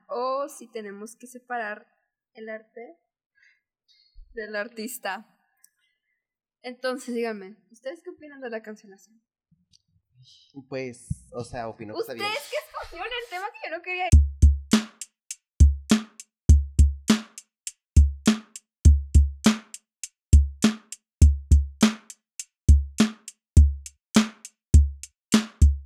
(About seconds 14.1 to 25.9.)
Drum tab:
HH |xxxxxxxx|xxxxxxxx|xxxxxxxx|xxxxxxxx|
SD |--o---o-|--o---o-|--o---o-|--o---o-|
BD |oo---o--|oo---o--|oo---o--|oo---o--|

HH |xxxxxxxx|
SD |--o---o-|
BD |o---o--o|